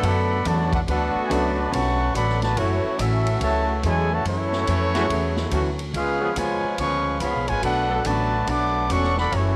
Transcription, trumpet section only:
0.05 A4 D5 F#5 B5
0.47 F#4 B4 D5 A5
0.74 D4 A4 B4 F#5
0.89 D4 A4 B4 F#5
1.26 G#5
1.30 F#4 B4 D5 A5
1.73 B4 F#5 A5 C#6
2.15 A4 D5 F#5 B5
2.43 F#4 B4 D5 A5
2.58 A3 E4 F#4 C#5
3.00 C#4 F#4 A4 E5
3.43 F#4 C#5 E5 A5
3.85 E4 A4 C#5 G#5
4.13 F#4 C#5 E5 A5
4.28 A3 E4 F#4 C#5
5.95 C#4 G#4 B4 F5
6.38 F4 B4 C#5 G#5
6.79 B4 F5 G#5 C#6
7.21 G#4 C#5 F5 B5
7.48 F4 B4 C#5 G#5
7.63 D4 A4 B4 F#5
8.06 F#4 B4 D5 A5
8.49 B4 F#5 A5 D6
8.92 A4 D5 F#5 C#6
9.19 A4 D5 F#5 B5
9.33 A3 E4 F#4 C#5

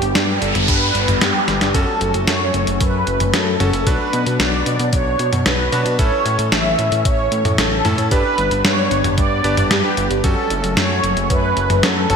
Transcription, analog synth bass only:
0.02 G1
0.15 G2
0.42 G1
0.55 G1
0.68 G2
0.95 G1
1.08 G1
1.22 G2
1.48 G1
1.61 G1
1.74 F#2
2.01 F#1
2.15 F#1
2.28 F#2
2.54 F#1
2.68 F#1
2.81 F#2
3.07 F#1
3.21 F#1
3.34 F#2
3.60 F#1
3.74 F#1
3.87 B1
4.13 B2
4.27 B2
4.40 B1
4.66 B2
4.80 B2
4.93 B1
5.20 B2
5.33 B2
5.46 B1
5.73 B2
5.86 B2
5.99 A1
6.26 A2
6.39 A2
6.52 A1
6.79 A2
6.92 A2
7.05 A1
7.32 A2
7.45 A2
7.58 A1
7.85 A2
7.98 A2
8.12 G2
8.38 G1
8.51 G1
8.65 G2
8.91 G1
9.04 G1
9.18 G2
9.44 G1
9.58 G1
9.71 G2
9.97 G1
10.11 G1
10.24 F#2
10.50 F#1
10.64 F#1
10.77 F#2
11.04 F#1
11.17 F#1
11.30 F#2
11.57 F#1
11.70 F#1
11.83 F#2
12.10 F#1

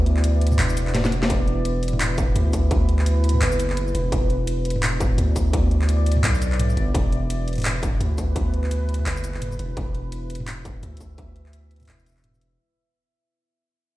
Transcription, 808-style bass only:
Already playing: D2
0.59 E1
1.30 E1
2.36 D2
3.42 F#1
3.95 E1
4.12 E1
5.18 D2
6.24 B1
6.77 G1
6.95 E1
8.01 D2
9.06 F#1
9.59 E1
9.77 E1
10.83 D2
11.89 E1

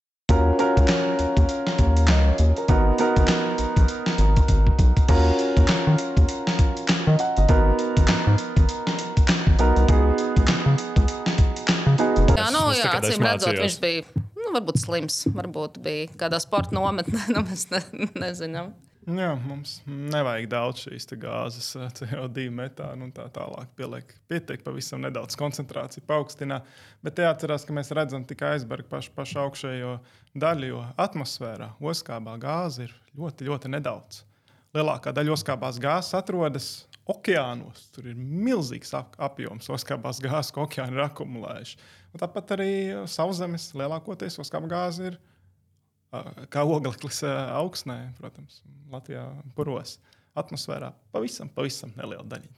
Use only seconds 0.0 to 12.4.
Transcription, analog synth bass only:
0.29 D#2
0.77 C#2
1.19 D#2
1.37 D#2
1.79 D#2
2.09 C#2
2.39 D#2
2.69 G#1
3.16 G#1
3.58 A#1
3.77 A#1
4.18 G#1
4.49 G#1
4.79 B1
5.08 D#2
5.57 D#2
5.69 D#3
5.87 D#3
6.17 D#2
7.07 D#3
7.37 G1
7.49 G#1
7.97 G#1
8.09 G#2
8.27 G#2
8.56 G#1
9.47 G#1
9.58 B1
9.76 C2
9.88 C#2
10.36 C#2
10.48 C#3
10.66 C#3
10.96 C#2
11.86 C#3
12.17 F1
12.28 F#1

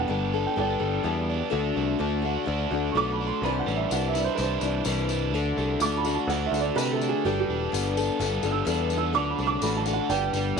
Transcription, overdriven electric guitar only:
Already playing: G3 B3
0.10 D4
0.34 A4
0.57 D4
0.80 G3
1.05 B3
1.30 D4
1.52 D3
1.77 A3
2.00 D4
2.26 F#4
2.48 D4
2.73 D3
2.95 A3
3.21 D4
3.43 C3
3.66 G3
3.90 D4
4.13 E4
4.36 D4
4.60 E3
4.85 G3
5.10 D4
5.33 D3
5.57 A3
5.82 D4
6.06 F#4
6.30 D4
6.54 D3
6.78 A3
7.02 D4
7.26 G3
7.50 D4
7.73 B3
7.98 A4
8.20 B3
8.45 G3
8.70 D4
8.93 B3
9.16 D3
9.40 D4
9.63 F#4
9.88 A4
10.11 G3
10.34 G3

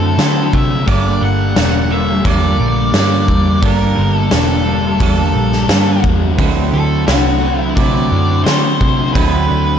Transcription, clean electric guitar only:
Already playing: D3 F#3 C4 E4 A4
0.18 F#3 C4 E4 A4
0.87 G3 A#3 D4 A4
1.56 G3 A#3 D4 A4
1.91 A#3 D4 A4
2.25 G3 A#3 D4 A4
2.94 G3 A#3 D4 A4
3.62 G3 A#3 D4 A4
4.31 G3 A#3 D4 A4
4.66 A#3 D4 A4
5.01 G3 A#3 D4 A4
5.69 G3 A#3 D4 A4
6.38 D3 F#3 C4 E4 A4
7.07 F#3 C4 E4 A4
7.41 C4 E4 A4
7.77 D3 F#3 C4 E4 A4
8.46 F#3 C4 E4 A4
9.15 D3 F#3 C4 E4 A4

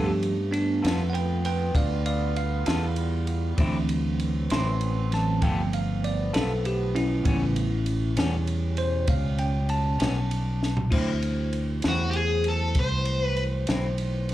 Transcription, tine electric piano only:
Already playing: F3 A3 B3
0.06 G4
0.52 B3 D4
1.10 B4 F#5
1.14 G5
1.45 B4 G5
1.75 D5 F5
2.06 D5 F5
2.37 F5
3.57 E3 F#3 C4
4.51 C6
5.13 E3 F#3 C4 A5
5.41 F3 A3 B3 G5
5.74 F5
6.04 D5
6.34 A4
6.66 G4
6.95 C#4 E4
7.23 C#3 G3 B3
8.78 C5
9.09 F5
9.39 G5
9.70 A5
10.91 A3 E4 F#4 C5

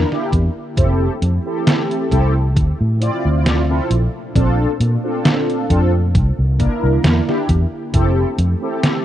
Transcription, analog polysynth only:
0.12 A#3 D4 E4 G4
0.77 C4 E4 G4 A4
1.46 C4 E4 G4 A4
2.11 C4 E4 G4 A4
3.00 C4 E4 F4 D5
3.69 C4 E4 F4 A4
4.35 C4 D4 F4 A4
5.03 C4 D4 F4 A4
5.69 C4 D4 F4 A4
6.58 A#3 D4 E4 A#4
7.27 A#3 D4 E4 G4
7.93 C4 E4 G4 A4
8.62 C4 E4 G4 A4

